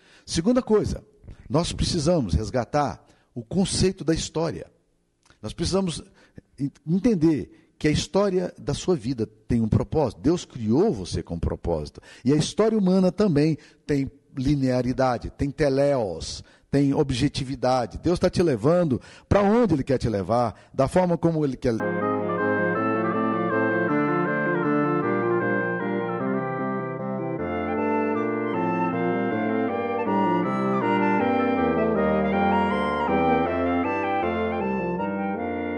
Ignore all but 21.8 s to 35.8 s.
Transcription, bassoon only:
21.80 21.97 G#2 medium
22.02 22.34 G#2 medium
22.39 22.72 G#2 medium
22.76 23.09 A2 loud
23.13 23.47 A2 medium
23.51 23.84 A2 loud
23.89 24.22 D3 loud
24.26 24.60 D3 medium
24.64 24.98 D3 medium
25.03 25.37 A#2 medium
25.41 25.76 A#2 medium
25.81 26.15 A#2 medium
26.20 26.55 C3 medium
26.59 26.94 C3 medium
26.99 27.34 C3 medium
27.38 27.74 F2 medium
27.77 28.16 G2 medium
28.15 28.53 A#2 medium
28.54 28.91 A2 medium
28.92 29.30 A#2 medium
29.31 29.68 A2 medium
29.69 30.06 G2 medium
30.06 30.43 A2 medium
30.45 30.84 C3 medium
30.82 31.19 A#2 loud
31.19 31.59 G2 loud
31.58 31.95 E2 loud
31.95 32.34 D#2 loud
32.33 32.70 F2 medium
32.70 33.07 D2 loud
33.08 33.47 E2 loud
33.45 33.83 F2 medium
33.84 34.21 G2 medium
34.22 34.62 F2 medium
34.61 34.98 C2 medium
34.99 35.39 G2 medium
35.38 35.77 F2 medium

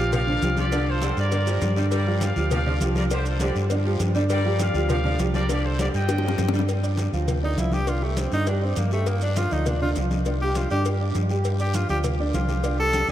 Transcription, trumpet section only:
0.00 0.12 D5 medium
0.00 0.11 F5 loud
0.14 0.55 D5 medium
0.14 0.55 F5 loud
0.59 0.86 G4 medium
0.59 0.86 D5 loud
0.89 1.18 A4 medium
0.89 1.18 C5 loud
1.19 1.74 A#4 medium
1.19 1.73 D5 loud
1.93 2.20 A#4 medium
1.93 2.20 D5 loud
2.23 2.52 D5 medium
2.23 2.51 F5 loud
2.52 2.80 D5 medium
2.52 2.79 F5 loud
2.97 3.04 A#4 medium
2.97 3.03 D5 medium
3.12 3.25 G4 medium
3.12 3.25 C5 medium
3.27 3.40 A4 medium
3.27 3.40 C5 medium
3.42 3.56 G4 medium
3.42 3.56 D5 medium
4.31 4.58 A#4 medium
4.31 4.58 D5 loud
4.62 4.88 D5 medium
4.62 4.88 F5 loud
4.91 5.18 D5 medium
4.91 5.18 F5 loud
5.35 5.49 A#4 medium
5.35 5.48 D5 loud
5.51 5.64 G4 medium
5.51 5.64 D5 loud
5.65 5.80 A4 medium
5.65 5.79 C5 medium
5.80 5.87 G4 medium
5.80 5.87 D5 loud
5.96 6.51 D#5 medium
5.96 6.50 G5 loud

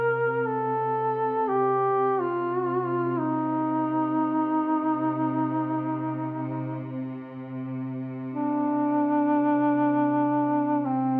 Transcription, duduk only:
0.00 0.41 A#4 medium
0.41 0.48 A#4 medium
0.47 1.50 A4 medium
1.48 2.22 G4 medium
2.21 3.20 F4 medium
3.19 7.08 D#4 medium
8.34 10.87 D4 loud
10.85 11.19 C4 medium

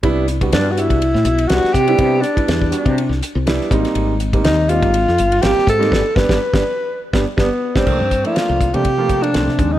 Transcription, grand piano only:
0.03 0.24 G3 medium
0.03 0.24 B3 medium
0.03 0.24 D4 medium
0.03 0.24 E4 loud
0.27 0.34 D4 soft
0.27 0.35 E4 soft
0.42 0.71 G3 medium
0.42 0.71 B3 medium
0.42 0.72 D4 medium
0.42 0.72 F#4 medium
0.77 0.97 G3 medium
0.77 0.98 B3 medium
0.77 0.98 D4 medium
0.77 0.98 F#4 medium
1.01 1.08 D4 soft
1.01 1.09 E4 soft
1.49 1.71 G3 medium
1.49 1.71 B3 medium
1.49 1.71 D4 medium
1.49 1.72 G4 medium
1.75 1.82 G4 soft
1.87 1.97 G3 medium
1.87 1.97 B3 medium
1.87 1.97 D4 medium
1.87 1.98 E4 loud
1.98 2.19 G3 medium
1.98 2.20 B3 medium
1.98 2.20 D4 medium
1.98 2.20 E4 medium
2.21 2.29 D4 soft
2.21 2.30 G4 soft
2.35 2.66 G3 medium
2.35 2.66 B3 medium
2.35 2.66 D4 medium
2.35 2.66 E4 medium
2.70 2.92 G3 medium
2.70 2.93 B3 medium
2.70 2.93 D4 medium
2.70 2.93 F#4 medium
2.97 3.04 D4 soft
2.97 3.05 E4 soft
3.46 3.67 G3 medium
3.46 3.67 B3 medium
3.46 3.68 D4 medium
3.46 3.68 E4 medium
3.71 4.12 G3 medium
3.71 4.12 A#3 medium
3.71 4.12 C4 medium
3.71 4.12 D#4 loud
4.19 4.26 C4 soft
4.19 4.27 D#4 soft
4.33 4.63 G3 medium
4.33 4.63 A#3 medium
4.33 4.63 C4 medium
4.33 4.64 D#4 medium
4.69 4.90 G3 medium
4.69 4.90 A#3 medium
4.69 4.90 C4 medium
4.69 4.90 D#4 medium
4.93 5.00 C4 soft
4.93 5.01 D4 soft
5.42 5.63 G3 medium
5.42 5.63 A#3 medium
5.42 5.63 C4 medium
5.42 5.63 F4 medium
5.66 5.73 C4 soft
5.66 5.74 D#4 soft
5.79 5.88 G3 medium
5.79 5.89 A#3 medium
5.79 5.89 C4 medium
5.79 5.89 D#4 loud
5.91 6.00 G3 medium
5.91 6.00 B3 medium
5.91 6.00 D4 medium
6.16 6.25 G3 medium
6.16 6.24 B3 medium
6.16 6.25 D4 medium
6.29 6.36 G3 medium
6.29 6.36 B3 medium
6.29 6.36 D4 medium
6.53 6.61 G3 medium
6.53 6.61 B3 medium
6.53 6.61 D4 medium
7.13 7.22 G3 medium
7.13 7.22 B3 medium
7.13 7.22 D4 medium
7.37 7.46 G3 loud
7.37 7.46 B3 medium
7.37 7.46 D4 medium
7.75 7.83 G3 medium
7.75 7.83 B3 medium
7.75 7.83 D4 medium
7.85 7.97 F3 medium
7.85 7.97 A3 medium
7.85 7.98 A#3 medium
7.85 7.98 D4 medium
7.99 8.05 A#3 soft
7.99 8.06 D4 soft
8.24 8.63 F3 medium
8.24 8.64 A3 medium
8.24 8.64 A#3 medium
8.24 8.64 D4 medium
8.73 8.83 F3 medium
8.73 8.83 A3 medium
8.73 8.82 A#3 medium
8.73 8.83 D4 medium
8.84 8.91 A#3 soft
8.84 8.92 C4 soft
8.98 9.28 F3 medium
8.98 9.28 A3 medium
8.98 9.28 A#3 medium
8.98 9.28 F4 medium
9.33 9.45 F3 medium
9.33 9.45 A3 medium
9.33 9.45 A#3 medium
9.33 9.45 C4 medium
9.47 9.53 A#3 soft
9.47 9.53 F4 soft
9.58 9.78 C#3 medium
9.58 9.78 F3 medium
9.58 9.78 G#3 medium
9.58 9.78 C4 medium

